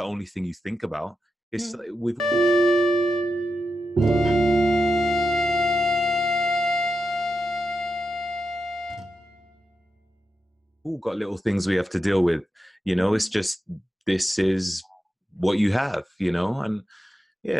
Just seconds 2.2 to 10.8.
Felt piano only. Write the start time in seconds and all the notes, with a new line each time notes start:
Already playing: D3 A3 A4
2.32 F4
3.96 D2 A2
4.01 A3 D4
4.06 F4 D5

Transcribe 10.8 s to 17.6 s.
all got little things we have to deal with, you know, it's just this is what you have, you know, and yeah,